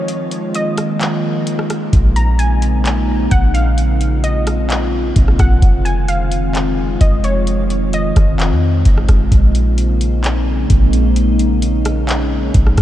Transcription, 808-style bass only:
1.93 3.28 A#1 loud
3.32 5.12 A#1 loud
5.16 5.38 A#1 loud
5.39 5.62 A#1 loud
5.62 6.97 F1 loud
7.01 8.12 F1 loud
8.16 8.52 F1 loud
8.51 8.84 F2 medium
8.86 9.08 F1 loud
9.09 9.31 F1 loud
9.32 10.66 A#1 loud
10.70 12.51 A#1 loud
12.55 12.77 A#1 loud
12.78 12.81 A#1 loud

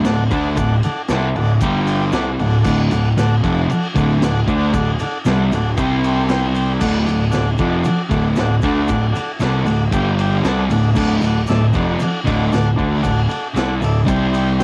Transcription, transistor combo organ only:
0.05 0.24 A4 loud
0.05 0.24 D5 loud
0.05 0.24 F#5 loud
0.31 0.50 A4 medium
0.31 0.50 D5 medium
0.31 0.50 F#5 loud
0.56 0.75 A4 loud
0.56 0.76 D5 loud
0.56 0.76 F#5 loud
0.84 1.02 A4 medium
0.84 1.03 D5 medium
0.84 1.02 F#5 medium
1.09 1.28 A4 loud
1.09 1.28 D5 loud
1.09 1.29 F#5 loud
1.35 1.54 A4 medium
1.35 1.54 D5 medium
1.35 1.54 F#5 loud
1.62 1.80 G4 medium
1.62 1.80 D5 medium
1.62 1.80 G5 medium
1.86 2.05 G4 medium
1.86 2.06 D5 medium
1.86 2.06 G5 medium
2.12 2.31 A4 loud
2.12 2.32 D5 loud
2.12 2.32 F#5 loud
2.39 2.58 A4 medium
2.39 2.58 D5 medium
2.39 2.58 F#5 medium
2.61 2.82 A4 loud
2.61 2.83 D5 loud
2.61 2.83 F#5 loud
2.90 3.09 A4 medium
2.90 3.09 D5 medium
2.90 3.10 F#5 medium
3.18 3.36 A4 loud
3.18 3.36 D5 loud
3.18 3.36 F#5 loud
3.43 3.61 A4 medium
3.43 3.61 D5 medium
3.43 3.62 F#5 medium
3.69 3.87 A4 medium
3.69 3.88 D5 medium
3.69 3.88 F#5 loud
3.96 4.14 A4 medium
3.96 4.14 D5 medium
3.96 4.15 F#5 medium
4.24 4.41 A4 loud
4.24 4.41 D5 loud
4.24 4.41 F#5 loud
4.49 4.66 A4 loud
4.49 4.66 D5 medium
4.49 4.67 F#5 loud
4.73 4.91 A4 loud
4.73 4.92 D5 loud
4.73 4.92 F#5 loud
5.01 5.18 A4 medium
5.01 5.18 D5 medium
5.01 5.19 F#5 loud
5.27 5.44 A4 loud
5.27 5.44 D5 medium
5.27 5.45 F#5 loud
5.54 5.71 A4 medium
5.54 5.71 D5 medium
5.54 5.71 F#5 medium
5.79 5.96 G4 medium
5.79 5.97 C5 medium
5.79 5.96 G5 loud
6.07 6.23 G4 medium
6.07 6.23 C5 medium
6.07 6.24 G5 medium
6.30 6.48 G4 loud
6.30 6.48 C5 loud
6.30 6.48 G5 loud
6.54 6.73 G4 medium
6.54 6.73 C5 medium
6.54 6.73 G5 medium
6.80 6.99 A4 loud
6.80 6.99 D5 loud
6.80 6.99 F#5 loud
7.06 7.25 A4 medium
7.06 7.25 D5 medium
7.06 7.25 F#5 medium
7.31 7.50 A4 loud
7.31 7.50 D5 loud
7.31 7.50 F#5 loud
7.59 7.77 A4 medium
7.59 7.77 D5 medium
7.59 7.78 F#5 loud
7.82 8.02 A4 medium
7.82 8.03 D5 medium
7.82 8.02 F#5 medium
8.10 8.29 A4 medium
8.10 8.29 D5 medium
8.10 8.29 F#5 loud
8.38 8.56 A4 loud
8.38 8.56 D5 loud
8.38 8.57 F#5 loud
8.62 8.81 A4 medium
8.62 8.82 D5 medium
8.62 8.82 F#5 loud
8.87 9.06 A4 loud
8.87 9.07 D5 loud
8.87 9.07 F#5 loud
9.12 9.32 A4 medium
9.12 9.32 D5 medium
9.12 9.32 F#5 medium
9.42 9.60 A4 loud
9.42 9.60 D5 loud
9.42 9.60 F#5 loud
9.65 9.84 A4 medium
9.65 9.84 D5 medium
9.65 9.84 F#5 medium
9.92 10.11 G4 medium
9.92 10.11 D5 medium
9.92 10.12 G5 loud
10.20 10.38 G4 medium
10.20 10.38 D5 medium
10.20 10.38 G5 loud
10.46 10.64 A4 loud
10.46 10.64 D5 loud
10.46 10.65 F#5 loud
10.72 10.90 A4 medium
10.72 10.90 D5 medium
10.72 10.90 F#5 loud
10.97 11.15 A4 loud
10.97 11.15 D5 loud
10.97 11.16 F#5 loud
11.24 11.42 A4 medium
11.24 11.43 D5 medium
11.24 11.43 F#5 loud
11.48 11.67 A4 loud
11.48 11.66 D5 loud
11.48 11.67 E5 loud
11.75 11.93 A4 medium
11.75 11.93 D5 medium
11.75 11.94 F#5 medium
12.03 12.20 A4 medium
12.03 12.20 D5 medium
12.03 12.20 F#5 loud
12.27 12.45 A4 medium
12.27 12.45 D5 medium
12.27 12.46 F#5 medium
12.52 12.71 A4 loud
12.52 12.71 D5 loud
12.52 12.72 F#5 loud
12.76 12.96 A4 medium
12.76 12.95 D5 medium
12.76 12.97 F#5 loud
13.02 13.22 A4 loud
13.02 13.22 D5 loud
13.02 13.22 F#5 loud
13.28 13.48 A4 medium
13.28 13.48 D5 medium
13.28 13.48 F#5 medium
13.57 13.75 A4 loud
13.57 13.75 D5 loud
13.57 13.76 F#5 loud
13.83 14.01 A4 medium
13.83 14.02 D5 medium
13.83 14.02 E5 loud
14.08 14.27 G4 medium
14.08 14.27 C5 medium
14.08 14.27 G5 loud
14.31 14.51 G4 medium
14.31 14.52 C5 medium
14.31 14.52 G5 medium
14.59 14.64 G4 loud
14.59 14.64 C5 loud
14.59 14.64 G5 loud

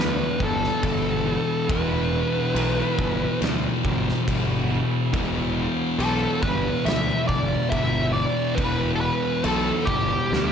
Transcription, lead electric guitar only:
0.00 0.43 B4 medium
0.42 1.71 A4 medium
1.71 3.39 B4 medium
6.00 6.42 A4 loud
6.43 6.83 B4 medium
6.85 7.27 E5 medium
7.28 7.70 D5 loud
7.70 8.12 E5 medium
8.13 8.59 D5 medium
8.55 8.90 B4 medium
8.96 9.01 A4 medium
9.01 9.45 B4 medium
9.45 9.89 A4 medium
9.85 10.52 G4 medium

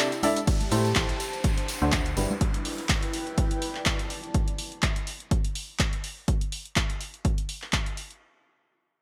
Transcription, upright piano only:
0.23 0.36 D4 loud
0.23 0.36 E4 medium
0.23 0.36 A4 medium
0.23 0.36 E5 loud
0.72 0.84 A3 medium
0.72 0.84 E4 medium
0.72 0.84 G4 medium
0.72 0.84 A4 medium
0.72 0.84 C5 medium
0.96 1.15 E4 medium
0.96 1.15 G4 medium
0.96 1.15 A4 medium
0.96 1.15 C5 medium
1.82 2.14 D3 medium
1.82 2.14 D4 medium
1.82 2.14 F#4 medium
1.82 2.14 A4 medium
1.82 2.14 C5 medium
2.17 2.30 G3 medium
2.17 2.30 D4 medium
2.17 2.30 E4 medium
2.17 2.30 G4 medium
2.17 2.30 B4 medium

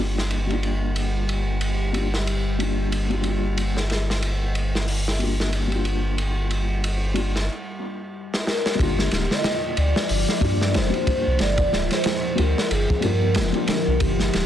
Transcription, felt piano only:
0.00 0.45 G3 medium
0.00 0.45 A#3 medium
0.00 0.46 D4 medium
0.00 0.46 F4 medium
0.46 1.89 G3 medium
0.46 1.90 A#3 medium
0.51 1.92 D4 medium
0.51 1.93 F4 medium
1.93 2.04 G3 medium
1.93 2.05 A#3 medium
1.93 2.06 D4 medium
1.93 2.06 F4 medium
2.58 3.06 G3 medium
2.58 3.06 A#3 medium
2.58 3.07 D4 medium
2.58 3.08 F4 medium
3.10 3.20 G3 medium
3.10 3.21 A#3 medium
3.10 3.22 D4 medium
3.10 3.23 F4 loud
3.22 5.16 G3 medium
3.22 5.17 A#3 medium
3.27 5.18 D4 medium
3.27 5.19 F4 medium
5.19 5.66 G3 medium
5.19 5.67 A#3 medium
5.19 5.68 D4 medium
5.19 5.68 F4 medium
5.67 7.10 G3 medium
5.67 7.12 A#3 medium
5.73 7.13 D4 medium
5.73 7.14 F4 medium
7.14 7.26 G3 medium
7.14 7.26 A#3 medium
7.14 7.27 D4 medium
7.14 7.27 F4 medium
8.75 9.75 G3 medium
8.75 9.76 A#3 medium
8.79 9.77 D3 medium
8.79 9.78 F4 loud
10.40 10.88 G3 medium
10.40 10.89 A#3 medium
10.40 10.89 D4 medium
10.40 10.90 F4 medium
10.90 12.32 G3 medium
10.90 12.33 A#3 medium
10.94 12.35 D4 medium
10.94 12.36 F4 medium
12.35 12.47 G3 medium
12.35 12.48 A#3 medium
12.35 12.49 D4 medium
12.35 12.49 F4 medium
13.00 13.49 G3 medium
13.00 13.49 A#3 medium
13.00 13.50 D4 medium
13.04 13.51 F4 medium
13.52 13.63 G3 loud
13.52 13.64 A#3 medium
13.52 13.65 D4 medium
13.52 13.66 F4 loud
13.64 14.46 G3 medium
13.69 14.46 D3 medium
13.69 14.46 F4 medium

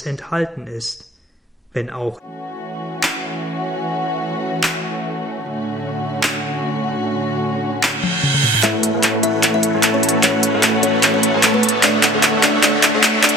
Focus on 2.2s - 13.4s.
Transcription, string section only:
2.23 5.40 E3 medium
2.23 8.59 A3 medium
2.23 5.40 C#4 medium
2.23 5.40 F#4 medium
5.43 8.60 A2 medium
5.43 8.60 D3 medium
5.43 8.60 C#4 medium
5.43 8.60 F#4 medium
8.63 11.80 E3 medium
8.63 13.36 A3 medium
8.63 13.36 C#4 medium
8.63 13.36 F#4 medium
11.83 13.36 A2 medium
11.83 13.36 D3 medium

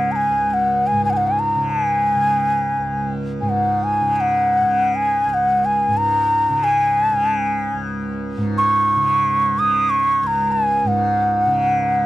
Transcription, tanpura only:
0.00 0.29 C#2 medium
0.00 0.91 G#2 soft
0.00 1.56 C#3 medium
0.29 2.77 C#2 medium
0.92 3.41 G#2 medium
1.56 2.15 C#3 medium
2.15 4.01 C#3 soft
2.78 5.26 C#2 medium
3.41 5.87 G#2 soft
4.01 4.63 C#3 medium
4.63 6.50 C#3 medium
5.26 7.73 C#2 medium
5.88 8.37 G#2 medium
6.50 7.12 C#3 medium
7.12 8.96 C#3 medium
7.74 10.22 C#2 medium
8.37 10.84 G#2 medium
8.96 9.59 C#3 medium
9.59 11.47 C#3 medium
10.22 12.06 C#2 medium
10.84 12.06 G#2 medium
11.47 12.06 C#3 medium

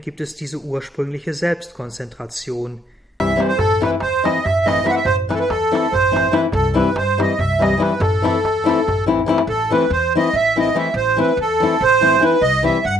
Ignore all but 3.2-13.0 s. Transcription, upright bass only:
3.20 3.34 C2 medium
3.58 3.84 A1 medium
4.02 4.28 E2 medium
4.45 4.81 A1 medium
5.05 5.31 A1 medium
5.50 5.76 E2 medium
5.92 6.28 A1 medium
6.53 6.79 C2 loud
6.96 7.22 G2 medium
7.39 7.75 C2 medium
8.00 8.26 A1 medium
8.44 8.70 E2 medium
8.88 9.24 A1 medium
9.47 9.73 A1 medium
9.90 10.16 E2 medium
10.33 10.70 A1 medium
10.94 11.20 A1 medium
11.37 11.63 E2 medium
11.81 12.17 A1 medium
12.41 12.67 C2 medium
12.85 13.00 G2 medium

